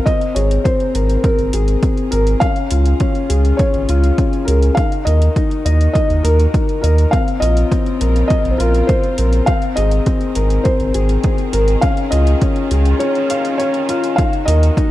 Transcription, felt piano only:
0.06 0.36 D#5 medium
0.35 0.66 C#5 medium
0.64 1.15 C5 medium
1.16 1.24 C5 soft
1.23 1.79 A#4 medium
2.11 2.42 A#4 medium
2.40 3.62 F5 loud
3.57 4.49 C#5 medium
4.45 4.77 A#4 medium
4.75 5.06 F5 medium
5.05 5.92 D#5 medium
5.93 6.25 D#5 medium
6.23 6.79 A#4 medium
6.81 7.13 A#4 medium
7.11 7.42 F5 medium
7.40 8.26 D#5 medium
8.28 8.52 D#5 medium
8.51 8.59 C5 medium
8.58 8.89 A#4 medium
8.87 9.49 C5 medium
9.46 9.77 F5 loud
9.76 10.67 D#5 medium
10.64 11.55 C5 medium
11.53 11.84 A#4 medium
11.81 12.13 F5 medium
12.11 12.66 D#5 medium
12.99 13.56 C#5 medium
13.58 14.19 C#5 medium
14.16 14.48 F5 medium
14.46 14.90 D#5 medium

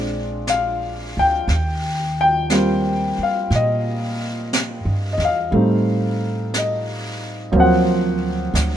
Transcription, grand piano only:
0.00 1.47 G#3 soft
0.00 1.49 C4 soft
0.00 1.51 D4 soft
0.00 1.53 F4 soft
0.00 0.46 D5 medium
0.49 1.20 F5 medium
1.19 2.19 G5 medium
2.21 3.17 G5 medium
2.50 5.50 G3 soft
2.50 5.53 A#3 soft
2.50 5.53 C4 soft
2.50 5.53 F4 soft
3.23 3.54 F5 medium
3.55 5.11 D#5 medium
5.13 5.22 D#5 medium
5.25 6.19 F5 medium
5.51 7.53 G3 soft
5.51 7.54 A3 soft
5.51 7.53 C4 soft
5.56 7.55 D#4 soft
6.58 7.59 D#5 medium
7.52 8.76 F#3 soft
7.52 8.76 A#3 soft
7.52 8.76 C4 soft
7.56 8.76 F3 medium
7.56 8.76 F#5 medium

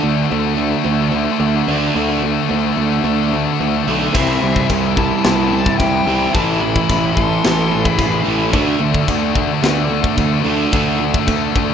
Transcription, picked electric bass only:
0.03 0.24 D2 medium
0.32 0.73 D2 loud
0.85 1.27 D2 medium
1.40 1.61 D2 medium
1.68 1.89 D2 medium
1.95 2.37 D2 loud
2.51 2.71 D2 medium
2.77 2.98 D2 medium
3.04 3.46 D2 loud
3.60 3.81 D2 medium
3.87 4.08 B1 medium
4.15 4.36 C2 loud
4.42 4.63 C2 medium
4.70 5.11 C2 medium
5.25 5.66 C2 medium
5.80 6.00 C2 medium
6.06 6.27 C2 medium
6.35 6.76 A1 loud
6.90 7.10 A1 medium
7.17 7.37 A1 medium
7.45 7.86 A1 medium
7.98 8.19 A1 medium
8.27 8.53 A1 loud
8.53 8.74 D2 loud
8.80 9.01 D2 medium
9.09 9.50 D2 medium
9.63 10.04 D2 loud
10.18 10.39 D2 medium
10.45 10.66 D2 medium
10.73 11.14 D2 loud
11.28 11.48 D2 loud
11.56 11.74 D2 medium

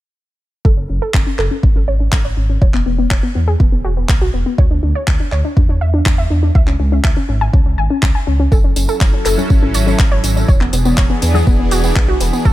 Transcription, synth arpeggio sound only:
0.65 0.73 A4 medium
0.77 0.85 C#4 medium
0.89 0.97 C#4 medium
1.02 1.10 A4 medium
1.14 1.22 C#4 medium
1.26 1.34 C#4 medium
1.39 1.47 A4 medium
1.51 1.59 C#4 medium
1.63 1.71 C#4 medium
1.76 1.84 C#4 medium
1.88 1.96 C#5 medium
2.00 2.08 C#4 medium
2.12 2.20 C#4 medium
2.25 2.33 C#5 medium
2.37 2.45 C#4 medium
2.49 2.57 C#4 medium
2.62 2.70 C#5 medium
2.74 2.82 B3 medium
2.86 2.94 B3 medium
2.98 3.06 B3 medium
3.11 3.19 C#5 medium
3.23 3.31 B3 medium
3.35 3.43 B3 medium
3.48 3.56 G#4 medium
3.60 3.68 B3 medium
3.72 3.80 B3 medium
3.84 3.93 F#4 medium
3.97 4.05 B3 medium
4.09 4.17 B3 medium
4.21 4.29 F#4 medium
4.34 4.42 B3 medium
4.46 4.54 B3 medium
4.58 4.66 C#5 medium
4.71 4.79 D4 medium
4.83 4.91 D4 medium
4.95 5.03 C#5 medium
5.07 5.15 D4 medium
5.20 5.28 D4 medium
5.32 5.40 C#5 medium
5.44 5.52 D4 medium
5.57 5.65 D4 medium
5.69 5.77 D4 medium
5.81 5.89 E5 medium
5.94 6.02 D4 medium
6.06 6.14 D4 medium
6.18 6.26 E5 medium
6.30 6.38 D4 medium
6.43 6.51 D4 medium
6.55 6.63 E5 medium
6.67 6.75 C#4 medium
6.80 6.88 C#4 medium
6.92 7.00 C#4 medium
7.04 7.12 E5 medium
7.17 7.25 C#4 medium
7.29 7.37 C#4 medium
7.41 7.49 G#5 medium
7.53 7.61 C#4 medium
7.66 7.74 C#4 medium
7.78 7.86 G#5 medium
7.90 7.98 C#4 medium
8.03 8.11 C#4 medium
8.15 8.23 G#5 medium
8.27 8.35 C#4 medium
8.40 8.47 C#4 medium
8.52 8.60 A4 medium
8.64 8.72 C#4 medium
8.76 8.84 C#4 medium
8.89 8.97 A4 medium
9.01 9.09 C#4 medium
9.13 9.21 C#4 medium
9.26 9.34 A4 medium
9.38 9.46 C#4 medium
9.50 9.58 C#4 medium
9.62 9.70 C#4 medium
9.75 9.83 C#5 medium
9.87 9.95 C#4 medium
9.99 10.07 C#4 medium
10.12 10.20 C#5 medium
10.24 10.32 C#4 medium
10.36 10.44 C#4 medium
10.48 10.56 C#5 medium
10.61 10.69 B3 medium
10.73 10.81 B3 medium
10.85 10.93 B3 medium
10.98 11.06 C#5 medium
11.10 11.18 B3 medium
11.22 11.30 B3 medium
11.35 11.43 G#4 medium
11.47 11.55 B3 medium
11.59 11.67 B3 medium
11.72 11.80 F#4 medium
11.84 11.92 B3 medium
11.96 12.04 B3 medium
12.08 12.16 F#4 medium
12.21 12.29 B3 medium
12.33 12.41 B3 medium
12.45 12.53 A4 loud

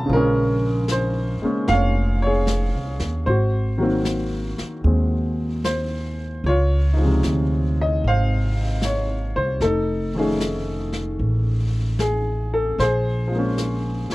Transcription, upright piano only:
0.00 0.10 D#3 soft
0.00 0.11 G#3 soft
0.00 0.11 A3 soft
0.00 0.12 C#4 medium
0.00 0.12 D#5 medium
0.00 0.13 G#5 medium
0.00 0.11 A5 medium
0.00 0.12 B5 loud
0.06 3.24 C#3 medium
0.06 3.26 F3 medium
0.13 1.40 G#3 medium
0.13 1.43 C#4 medium
0.13 0.87 A#4 medium
0.92 1.72 C5 medium
1.42 3.26 G#3 soft
1.42 3.27 A#3 soft
1.42 3.28 C#4 soft
1.68 2.18 F5 medium
1.73 2.21 C#5 medium
2.22 3.23 C#5 medium
2.27 3.25 G#4 medium
3.26 5.62 F#4 medium
3.26 5.61 C5 medium
3.78 6.44 D#3 medium
3.78 6.44 F#3 soft
3.78 6.45 A#3 soft
3.83 4.85 C4 medium
4.84 6.44 G#3 soft
4.84 6.46 C4 soft
5.65 6.47 C5 medium
6.46 8.01 F4 medium
6.46 7.21 C#5 medium
6.93 9.61 F3 soft
6.93 9.60 D#4 soft
7.01 9.63 G#3 soft
7.05 9.65 C3 medium
7.81 8.04 D#5 medium
8.08 9.35 C5 medium
8.08 8.87 F5 medium
8.85 9.34 C#5 medium
9.36 9.63 C5 medium
9.62 10.18 D#4 medium
9.62 10.12 A4 medium
10.14 12.78 D#3 soft
10.14 12.79 F3 soft
10.14 12.80 A3 soft
10.14 11.18 G#4 medium
10.19 12.80 C#4 soft
10.19 11.72 D#4 soft
12.00 12.49 G#4 medium
12.54 12.80 A4 medium
12.80 14.14 G#4 medium
12.80 13.54 C5 medium
13.28 14.14 F3 soft
13.28 14.14 G#3 soft
13.35 14.14 A#3 soft
13.35 14.14 C#4 medium

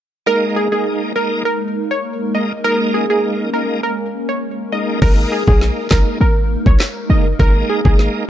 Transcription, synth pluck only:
0.27 0.40 A#4 loud
0.56 0.69 G#4 medium
0.72 0.84 G#4 medium
1.16 1.29 A#4 medium
1.45 1.58 A#4 medium
1.91 2.02 C#5 medium
2.35 2.48 D#5 medium
2.64 2.77 A#4 loud
2.94 3.07 G#4 medium
3.10 3.21 G#4 medium
3.54 3.67 A#4 medium
3.83 3.96 A#4 medium
4.29 4.40 C#5 medium
4.72 4.85 D#5 medium
5.02 5.15 A#4 loud
5.32 5.45 G#4 medium
5.48 5.59 G#4 medium
5.91 6.04 A#4 medium
6.21 6.34 A#4 medium
6.67 6.78 C#5 medium
7.10 7.23 D#5 medium
7.40 7.53 A#4 loud
7.70 7.82 G#4 medium
7.85 7.97 G#4 medium

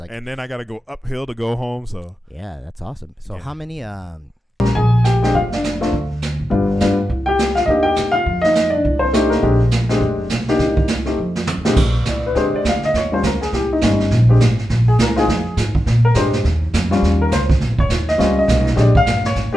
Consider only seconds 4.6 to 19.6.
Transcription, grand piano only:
4.60 4.75 A#4 medium
4.60 4.77 A#5 medium
4.75 5.04 G#4 medium
4.75 5.03 G#5 loud
5.04 5.22 G4 medium
5.04 5.22 G5 medium
5.23 5.33 G#3 medium
5.23 5.33 C4 medium
5.23 5.33 D4 medium
5.23 5.34 G4 medium
5.23 5.35 G5 medium
5.35 5.41 F4 medium
5.35 5.40 F5 medium
5.54 5.80 D4 medium
5.54 5.91 D5 medium
5.81 5.91 A3 medium
5.81 5.91 C4 medium
5.81 5.92 D4 medium
5.81 5.92 F4 medium
6.50 6.79 G3 medium
6.50 6.79 B3 medium
6.50 6.79 D4 medium
6.50 6.79 F4 medium
6.81 6.97 G3 medium
6.81 6.97 B3 medium
6.81 6.97 D4 medium
6.81 6.97 F4 medium
7.26 7.55 G4 medium
7.26 7.54 G5 loud
7.55 7.63 F4 medium
7.55 7.60 F5 medium
7.66 8.12 A#3 medium
7.66 8.12 D4 soft
7.66 8.12 D#4 medium
7.66 7.83 D#5 medium
7.70 7.84 G4 medium
7.83 8.13 G4 medium
7.83 8.15 G5 loud
8.12 8.42 F4 medium
8.12 8.44 F5 loud
8.42 8.72 D#4 medium
8.42 8.70 D#5 loud
8.70 8.99 D5 medium
8.74 9.01 D4 medium
8.99 9.31 C5 medium
9.04 9.31 C4 medium
9.13 9.43 A3 medium
9.13 9.42 D4 medium
9.13 9.43 D#4 medium
9.13 9.42 G4 medium
9.30 10.16 A#3 medium
9.30 10.15 A#4 medium
9.43 9.59 G#3 medium
9.43 9.59 C4 medium
9.43 9.59 D4 medium
9.43 9.59 G4 medium
9.89 10.28 G#3 medium
9.89 10.29 C4 medium
9.89 10.29 D4 medium
9.89 10.29 G4 medium
10.49 10.87 A#3 medium
10.49 10.87 D4 medium
10.49 10.87 D#4 medium
10.49 10.88 G4 medium
11.06 11.17 A3 medium
11.06 11.17 C4 soft
11.06 11.17 D#4 soft
11.06 11.18 G4 medium
11.65 11.76 A#2 medium
11.65 11.76 G#3 medium
11.65 11.76 C4 medium
11.65 11.76 D4 medium
11.65 11.76 G4 medium
12.09 12.25 D5 medium
12.27 12.37 B4 medium
12.35 12.79 G#3 medium
12.35 12.79 C4 medium
12.35 12.79 D4 medium
12.35 12.80 G4 medium
12.35 12.54 C5 medium
12.56 12.66 D5 medium
12.69 12.84 F5 medium
12.85 12.95 D#5 medium
12.97 13.13 C#5 medium
13.12 13.22 G3 medium
13.12 13.22 C4 medium
13.12 13.22 C#4 soft
13.12 13.23 F4 medium
13.12 13.24 C5 medium
13.26 13.42 A#4 medium
13.42 13.52 G#4 medium
13.54 13.71 G4 medium
13.73 13.79 D#4 medium
13.82 14.11 G3 medium
13.82 14.11 C4 soft
13.82 14.12 C#4 medium
13.82 14.12 D#4 medium
14.29 14.39 G#3 medium
14.29 14.40 C4 medium
14.29 14.40 D4 medium
14.29 14.40 G4 medium
14.88 14.99 G#4 medium
15.02 15.18 A#4 medium
15.16 15.27 G#3 medium
15.16 15.26 C4 medium
15.16 15.27 D#4 medium
15.16 15.27 F4 medium
15.16 15.55 G#4 medium
16.05 16.15 A#4 medium
16.15 16.44 G#3 medium
16.15 16.44 C4 medium
16.15 16.45 D4 medium
16.15 16.45 G4 medium
16.15 16.33 C5 medium
16.91 17.29 G3 medium
16.91 17.30 C4 medium
16.91 17.30 C#4 medium
16.91 17.30 F4 medium
17.22 17.32 A#4 medium
17.33 17.43 C5 medium
17.80 18.07 C#5 medium
18.09 18.36 D#5 medium
18.18 18.62 G3 medium
18.18 18.62 C4 medium
18.18 18.62 C#4 medium
18.18 18.63 F4 medium
18.39 18.76 D#5 medium
18.76 18.93 G#3 medium
18.76 18.93 C4 medium
18.76 18.93 D4 medium
18.76 18.93 G4 medium
18.76 18.79 C#5 medium
18.81 18.97 D5 medium
18.97 19.23 F5 loud
19.26 19.53 C#5 medium
19.53 19.57 G#3 medium
19.53 19.57 C4 medium
19.53 19.57 D4 medium
19.53 19.57 G4 medium

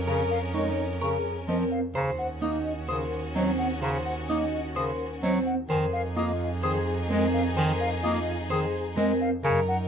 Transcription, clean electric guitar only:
0.08 0.38 A#4 medium
0.54 0.84 D#4 medium
1.01 1.31 A#4 medium
1.49 1.78 C4 medium
1.95 2.25 C5 medium
2.42 2.72 D#4 medium
2.89 3.19 C5 medium
3.36 3.66 C4 medium
3.83 4.13 C5 medium
4.30 4.60 D#4 medium
4.76 5.06 C5 medium
5.23 5.53 C4 medium
5.70 6.00 C5 medium
6.17 6.47 F4 medium
6.63 6.94 C5 medium
7.10 7.41 C4 medium
7.57 7.87 C5 medium
8.03 8.34 F4 medium
8.50 8.81 C5 medium
8.97 9.28 C4 medium
9.45 9.75 A#4 medium

